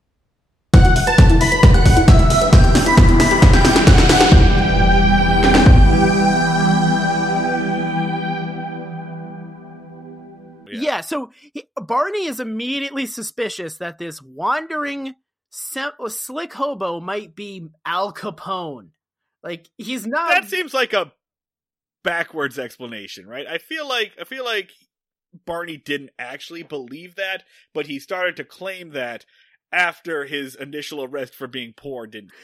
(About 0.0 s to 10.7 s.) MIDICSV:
0, 0, Header, 1, 9, 480
1, 0, Start_track
1, 0, Key_signature, 1, "minor"
1, 0, Tempo, 447761
1, 789, Time_signature, 4, 2, 24, 8
1, 11432, End_track
2, 0, Start_track
2, 0, Title_t, "Digital synth lead"
2, 0, Program_c, 0, 84
2, 789, Note_on_c, 0, 90, 102
2, 1049, Note_off_c, 0, 90, 0
2, 1149, Note_on_c, 0, 93, 97
2, 1409, Note_off_c, 0, 93, 0
2, 1509, Note_on_c, 0, 95, 90
2, 1769, Note_off_c, 0, 95, 0
2, 1869, Note_on_c, 0, 90, 88
2, 2129, Note_off_c, 0, 90, 0
2, 2229, Note_on_c, 0, 88, 90
2, 2402, Note_off_c, 0, 88, 0
2, 2469, Note_on_c, 0, 88, 95
2, 2642, Note_off_c, 0, 88, 0
2, 2709, Note_on_c, 0, 91, 105
2, 2968, Note_off_c, 0, 91, 0
2, 3069, Note_on_c, 0, 95, 94
2, 3329, Note_off_c, 0, 95, 0
2, 3429, Note_on_c, 0, 95, 93
2, 3689, Note_off_c, 0, 95, 0
2, 3789, Note_on_c, 0, 91, 88
2, 4049, Note_off_c, 0, 91, 0
2, 4149, Note_on_c, 0, 90, 97
2, 4322, Note_off_c, 0, 90, 0
2, 4390, Note_on_c, 0, 90, 96
2, 4562, Note_off_c, 0, 90, 0
2, 4630, Note_on_c, 0, 91, 112
2, 8982, Note_off_c, 0, 91, 0
2, 11432, End_track
3, 0, Start_track
3, 0, Title_t, "Supersaw synth"
3, 0, Program_c, 1, 81
3, 788, Note_on_c, 1, 78, 96
3, 1048, Note_off_c, 1, 78, 0
3, 1148, Note_on_c, 1, 81, 97
3, 1408, Note_off_c, 1, 81, 0
3, 1508, Note_on_c, 1, 83, 96
3, 1768, Note_off_c, 1, 83, 0
3, 1869, Note_on_c, 1, 78, 92
3, 2128, Note_off_c, 1, 78, 0
3, 2229, Note_on_c, 1, 76, 84
3, 2402, Note_off_c, 1, 76, 0
3, 2469, Note_on_c, 1, 76, 88
3, 2642, Note_off_c, 1, 76, 0
3, 2709, Note_on_c, 1, 79, 101
3, 2968, Note_off_c, 1, 79, 0
3, 3070, Note_on_c, 1, 83, 96
3, 3329, Note_off_c, 1, 83, 0
3, 3429, Note_on_c, 1, 83, 96
3, 3689, Note_off_c, 1, 83, 0
3, 3789, Note_on_c, 1, 79, 95
3, 4049, Note_off_c, 1, 79, 0
3, 4148, Note_on_c, 1, 78, 92
3, 4322, Note_off_c, 1, 78, 0
3, 4389, Note_on_c, 1, 78, 92
3, 4562, Note_off_c, 1, 78, 0
3, 4630, Note_on_c, 1, 79, 107
3, 8982, Note_off_c, 1, 79, 0
3, 11432, End_track
4, 0, Start_track
4, 0, Title_t, "Synth arpeggio sound"
4, 0, Program_c, 2, 84
4, 789, Note_on_c, 2, 64, 101
4, 836, Note_off_c, 2, 64, 0
4, 909, Note_on_c, 2, 66, 104
4, 980, Note_off_c, 2, 66, 0
4, 1029, Note_on_c, 2, 76, 77
4, 1100, Note_off_c, 2, 76, 0
4, 1150, Note_on_c, 2, 71, 101
4, 1196, Note_off_c, 2, 71, 0
4, 1270, Note_on_c, 2, 69, 86
4, 1340, Note_off_c, 2, 69, 0
4, 1389, Note_on_c, 2, 64, 100
4, 1436, Note_off_c, 2, 64, 0
4, 1510, Note_on_c, 2, 76, 76
4, 1557, Note_off_c, 2, 76, 0
4, 1630, Note_on_c, 2, 71, 97
4, 1700, Note_off_c, 2, 71, 0
4, 1750, Note_on_c, 2, 59, 104
4, 1797, Note_off_c, 2, 59, 0
4, 1869, Note_on_c, 2, 67, 101
4, 1940, Note_off_c, 2, 67, 0
4, 1990, Note_on_c, 2, 62, 71
4, 2018, Note_off_c, 2, 62, 0
4, 2110, Note_on_c, 2, 64, 73
4, 2157, Note_off_c, 2, 64, 0
4, 2230, Note_on_c, 2, 69, 87
4, 2300, Note_off_c, 2, 69, 0
4, 2349, Note_on_c, 2, 64, 106
4, 2396, Note_off_c, 2, 64, 0
4, 2469, Note_on_c, 2, 76, 73
4, 2516, Note_off_c, 2, 76, 0
4, 2590, Note_on_c, 2, 71, 100
4, 2660, Note_off_c, 2, 71, 0
4, 2710, Note_on_c, 2, 59, 101
4, 2757, Note_off_c, 2, 59, 0
4, 2829, Note_on_c, 2, 67, 102
4, 2900, Note_off_c, 2, 67, 0
4, 2950, Note_on_c, 2, 62, 80
4, 2978, Note_off_c, 2, 62, 0
4, 3069, Note_on_c, 2, 64, 77
4, 3116, Note_off_c, 2, 64, 0
4, 3189, Note_on_c, 2, 59, 106
4, 3260, Note_off_c, 2, 59, 0
4, 3309, Note_on_c, 2, 64, 109
4, 3356, Note_off_c, 2, 64, 0
4, 3429, Note_on_c, 2, 76, 80
4, 3476, Note_off_c, 2, 76, 0
4, 3549, Note_on_c, 2, 67, 100
4, 3577, Note_off_c, 2, 67, 0
4, 3669, Note_on_c, 2, 59, 102
4, 3716, Note_off_c, 2, 59, 0
4, 3789, Note_on_c, 2, 67, 100
4, 3860, Note_off_c, 2, 67, 0
4, 3909, Note_on_c, 2, 64, 73
4, 3937, Note_off_c, 2, 64, 0
4, 4029, Note_on_c, 2, 64, 75
4, 4076, Note_off_c, 2, 64, 0
4, 4149, Note_on_c, 2, 66, 110
4, 4177, Note_off_c, 2, 66, 0
4, 4269, Note_on_c, 2, 64, 99
4, 4297, Note_off_c, 2, 64, 0
4, 4390, Note_on_c, 2, 76, 77
4, 4436, Note_off_c, 2, 76, 0
4, 4509, Note_on_c, 2, 67, 103
4, 4538, Note_off_c, 2, 67, 0
4, 4629, Note_on_c, 2, 64, 88
4, 4853, Note_off_c, 2, 64, 0
4, 11432, End_track
5, 0, Start_track
5, 0, Title_t, "Ambient pad"
5, 0, Program_c, 3, 92
5, 1749, Note_on_c, 3, 52, 74
5, 1750, Note_on_c, 3, 67, 88
5, 2708, Note_on_c, 3, 55, 76
5, 3650, Note_off_c, 3, 67, 0
5, 4600, Note_off_c, 3, 52, 0
5, 4610, Note_off_c, 3, 55, 0
5, 4628, Note_on_c, 3, 55, 76
5, 4629, Note_on_c, 3, 52, 82
5, 4629, Note_on_c, 3, 59, 79
5, 4629, Note_on_c, 3, 67, 94
5, 8981, Note_off_c, 3, 52, 0
5, 8981, Note_off_c, 3, 55, 0
5, 8981, Note_off_c, 3, 59, 0
5, 8981, Note_off_c, 3, 67, 0
5, 11432, End_track
6, 0, Start_track
6, 0, Title_t, "Analog synth bass"
6, 0, Program_c, 4, 38
6, 909, Note_on_c, 4, 28, 89
6, 991, Note_off_c, 4, 28, 0
6, 1029, Note_on_c, 4, 28, 95
6, 1111, Note_off_c, 4, 28, 0
6, 1149, Note_on_c, 4, 28, 85
6, 1231, Note_off_c, 4, 28, 0
6, 1389, Note_on_c, 4, 28, 85
6, 1471, Note_off_c, 4, 28, 0
6, 1509, Note_on_c, 4, 28, 100
6, 1591, Note_off_c, 4, 28, 0
6, 1630, Note_on_c, 4, 28, 92
6, 1711, Note_off_c, 4, 28, 0
6, 1870, Note_on_c, 4, 28, 86
6, 1951, Note_off_c, 4, 28, 0
6, 1989, Note_on_c, 4, 28, 97
6, 2071, Note_off_c, 4, 28, 0
6, 2109, Note_on_c, 4, 28, 85
6, 2191, Note_off_c, 4, 28, 0
6, 2349, Note_on_c, 4, 28, 89
6, 2431, Note_off_c, 4, 28, 0
6, 2469, Note_on_c, 4, 28, 95
6, 2551, Note_off_c, 4, 28, 0
6, 2589, Note_on_c, 4, 28, 88
6, 2671, Note_off_c, 4, 28, 0
6, 2829, Note_on_c, 4, 28, 84
6, 2911, Note_off_c, 4, 28, 0
6, 2950, Note_on_c, 4, 28, 99
6, 3031, Note_off_c, 4, 28, 0
6, 3069, Note_on_c, 4, 28, 93
6, 3151, Note_off_c, 4, 28, 0
6, 3310, Note_on_c, 4, 28, 87
6, 3391, Note_off_c, 4, 28, 0
6, 3429, Note_on_c, 4, 28, 96
6, 3511, Note_off_c, 4, 28, 0
6, 3549, Note_on_c, 4, 28, 89
6, 3631, Note_off_c, 4, 28, 0
6, 3790, Note_on_c, 4, 28, 85
6, 3871, Note_off_c, 4, 28, 0
6, 3909, Note_on_c, 4, 28, 96
6, 3991, Note_off_c, 4, 28, 0
6, 4029, Note_on_c, 4, 28, 90
6, 4111, Note_off_c, 4, 28, 0
6, 4269, Note_on_c, 4, 28, 88
6, 4351, Note_off_c, 4, 28, 0
6, 4389, Note_on_c, 4, 28, 97
6, 4471, Note_off_c, 4, 28, 0
6, 4509, Note_on_c, 4, 28, 89
6, 4591, Note_off_c, 4, 28, 0
6, 4629, Note_on_c, 4, 28, 96
6, 6026, Note_off_c, 4, 28, 0
6, 11432, End_track
7, 0, Start_track
7, 0, Title_t, "Impact"
7, 0, Program_c, 5, 103
7, 4629, Note_on_c, 5, 60, 67
7, 9025, Note_off_c, 5, 60, 0
7, 11432, End_track
8, 0, Start_track
8, 0, Title_t, "Riser"
8, 0, Program_c, 6, 103
8, 789, Note_on_c, 6, 60, 73
8, 4629, Note_off_c, 6, 60, 0
8, 11432, End_track
9, 0, Start_track
9, 0, Title_t, "Drums"
9, 789, Note_on_c, 9, 36, 115
9, 789, Note_on_c, 9, 38, 46
9, 789, Note_on_c, 9, 42, 81
9, 896, Note_off_c, 9, 36, 0
9, 896, Note_off_c, 9, 38, 0
9, 896, Note_off_c, 9, 42, 0
9, 909, Note_on_c, 9, 42, 52
9, 1016, Note_off_c, 9, 42, 0
9, 1029, Note_on_c, 9, 46, 102
9, 1136, Note_off_c, 9, 46, 0
9, 1149, Note_on_c, 9, 42, 54
9, 1256, Note_off_c, 9, 42, 0
9, 1269, Note_on_c, 9, 36, 113
9, 1269, Note_on_c, 9, 38, 52
9, 1269, Note_on_c, 9, 42, 80
9, 1376, Note_off_c, 9, 36, 0
9, 1376, Note_off_c, 9, 38, 0
9, 1376, Note_off_c, 9, 42, 0
9, 1389, Note_on_c, 9, 42, 53
9, 1496, Note_off_c, 9, 42, 0
9, 1509, Note_on_c, 9, 46, 84
9, 1616, Note_off_c, 9, 46, 0
9, 1629, Note_on_c, 9, 42, 52
9, 1736, Note_off_c, 9, 42, 0
9, 1749, Note_on_c, 9, 36, 112
9, 1749, Note_on_c, 9, 37, 75
9, 1749, Note_on_c, 9, 38, 57
9, 1749, Note_on_c, 9, 42, 81
9, 1856, Note_off_c, 9, 36, 0
9, 1856, Note_off_c, 9, 37, 0
9, 1856, Note_off_c, 9, 38, 0
9, 1856, Note_off_c, 9, 42, 0
9, 1869, Note_on_c, 9, 42, 55
9, 1976, Note_off_c, 9, 42, 0
9, 1989, Note_on_c, 9, 36, 58
9, 1989, Note_on_c, 9, 46, 99
9, 2096, Note_off_c, 9, 36, 0
9, 2096, Note_off_c, 9, 46, 0
9, 2109, Note_on_c, 9, 42, 56
9, 2216, Note_off_c, 9, 42, 0
9, 2229, Note_on_c, 9, 36, 117
9, 2229, Note_on_c, 9, 38, 66
9, 2229, Note_on_c, 9, 42, 79
9, 2336, Note_off_c, 9, 36, 0
9, 2336, Note_off_c, 9, 38, 0
9, 2336, Note_off_c, 9, 42, 0
9, 2349, Note_on_c, 9, 42, 53
9, 2456, Note_off_c, 9, 42, 0
9, 2469, Note_on_c, 9, 46, 93
9, 2576, Note_off_c, 9, 46, 0
9, 2589, Note_on_c, 9, 42, 54
9, 2697, Note_off_c, 9, 42, 0
9, 2709, Note_on_c, 9, 36, 119
9, 2709, Note_on_c, 9, 38, 73
9, 2709, Note_on_c, 9, 42, 78
9, 2816, Note_off_c, 9, 36, 0
9, 2816, Note_off_c, 9, 38, 0
9, 2816, Note_off_c, 9, 42, 0
9, 2829, Note_on_c, 9, 42, 54
9, 2936, Note_off_c, 9, 42, 0
9, 2949, Note_on_c, 9, 38, 79
9, 2949, Note_on_c, 9, 46, 110
9, 3056, Note_off_c, 9, 38, 0
9, 3056, Note_off_c, 9, 46, 0
9, 3069, Note_on_c, 9, 42, 54
9, 3176, Note_off_c, 9, 42, 0
9, 3189, Note_on_c, 9, 36, 122
9, 3189, Note_on_c, 9, 38, 84
9, 3189, Note_on_c, 9, 42, 80
9, 3296, Note_off_c, 9, 36, 0
9, 3296, Note_off_c, 9, 38, 0
9, 3296, Note_off_c, 9, 42, 0
9, 3309, Note_on_c, 9, 42, 54
9, 3416, Note_off_c, 9, 42, 0
9, 3429, Note_on_c, 9, 38, 80
9, 3429, Note_on_c, 9, 46, 90
9, 3536, Note_off_c, 9, 38, 0
9, 3536, Note_off_c, 9, 46, 0
9, 3549, Note_on_c, 9, 42, 53
9, 3656, Note_off_c, 9, 42, 0
9, 3669, Note_on_c, 9, 36, 127
9, 3669, Note_on_c, 9, 38, 92
9, 3669, Note_on_c, 9, 42, 83
9, 3776, Note_off_c, 9, 36, 0
9, 3776, Note_off_c, 9, 38, 0
9, 3776, Note_off_c, 9, 42, 0
9, 3789, Note_on_c, 9, 38, 81
9, 3789, Note_on_c, 9, 42, 53
9, 3896, Note_off_c, 9, 38, 0
9, 3896, Note_off_c, 9, 42, 0
9, 3909, Note_on_c, 9, 38, 92
9, 3909, Note_on_c, 9, 46, 108
9, 4016, Note_off_c, 9, 38, 0
9, 4016, Note_off_c, 9, 46, 0
9, 4029, Note_on_c, 9, 38, 92
9, 4029, Note_on_c, 9, 42, 55
9, 4136, Note_off_c, 9, 38, 0
9, 4136, Note_off_c, 9, 42, 0
9, 4149, Note_on_c, 9, 36, 123
9, 4149, Note_on_c, 9, 38, 98
9, 4149, Note_on_c, 9, 42, 82
9, 4256, Note_off_c, 9, 36, 0
9, 4256, Note_off_c, 9, 38, 0
9, 4256, Note_off_c, 9, 42, 0
9, 4269, Note_on_c, 9, 38, 91
9, 4269, Note_on_c, 9, 42, 53
9, 4376, Note_off_c, 9, 38, 0
9, 4376, Note_off_c, 9, 42, 0
9, 4388, Note_on_c, 9, 38, 106
9, 4388, Note_on_c, 9, 46, 94
9, 4496, Note_off_c, 9, 38, 0
9, 4496, Note_off_c, 9, 46, 0
9, 4508, Note_on_c, 9, 38, 98
9, 4508, Note_on_c, 9, 42, 53
9, 4616, Note_off_c, 9, 38, 0
9, 4616, Note_off_c, 9, 42, 0
9, 4629, Note_on_c, 9, 36, 119
9, 4736, Note_off_c, 9, 36, 0
9, 5829, Note_on_c, 9, 38, 60
9, 5936, Note_off_c, 9, 38, 0
9, 5949, Note_on_c, 9, 38, 82
9, 6056, Note_off_c, 9, 38, 0
9, 6069, Note_on_c, 9, 36, 94
9, 6176, Note_off_c, 9, 36, 0
9, 11432, End_track
0, 0, End_of_file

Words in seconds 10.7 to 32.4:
Yeah. Yeah, so he, Barney is immediately suspicious that this wandering sem- slick hobo might be Al Capone. Like he's not. That seems like a backwards explanation, right? I feel like I feel like Barney didn't actually believe that, but he started to claim that after his initial arrest for being poor didn't.